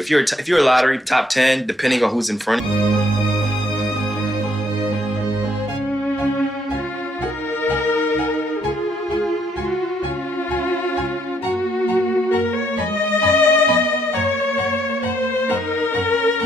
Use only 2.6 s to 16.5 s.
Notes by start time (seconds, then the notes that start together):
2.66 G#1 G#2 G#3 D#4 C5 D#5 D#6
2.92 C4 G#4 C5
3.17 G#3 D#4 C5 D#5
3.42 C4 G#4 C5
3.68 G#3 D#4 C5 D#5
3.93 C4 G#4 C5
4.18 G#3 D#4 C5 D#5
4.43 C4 G#4 C5
4.68 G#3 D#4 C5 D#5
4.92 C4 G#4 C5
5.18 G#3 D#4 C5 D#5
5.44 C4 G#4 C5
5.68 C#2 C#4 F5 G#5
6.18 C#2 F5 G#5
6.70 C#2 F4 F5 G#5
7.21 C2 D#4 A#4 F#5 G#5
7.70 C2 F#5 G#5
8.16 C2 F#5 G#5
8.62 C#2 F4 G#4 G#5 C#6
9.10 C#2 G#5 C#6
9.56 C#2 F#4 G#5 C#6
10.03 C#2 C#4 F4 G#5 C#6
10.50 C#2 G#5 C#6
10.96 C#2 G#5 C#6
11.43 F#2 A#3 F#4 F#5 A#5 C#6
11.88 F#2 F#5 A#5 C#6
12.33 F#2 A#4 F#5 A#5 C#6
12.58 C#5
12.77 F2 G#3 D#5 G#5 B5 C#6
13.21 F2 C#4 G#5 B5 C#6
13.67 F2 B3 G#5 B5 C#6
14.13 F#2 A#3 C#5 F#5 A#5 C#6
14.57 F#2 F#5 A#5 C#6
15.02 F#2 C5 F#5 A#5 C#6
15.49 F#2 D#4 A#4 F#5 A#5 C#6
15.93 F#2 C#4 F#5 A#5 C#6
16.39 F#2 A#3 F#5 A#5 C#6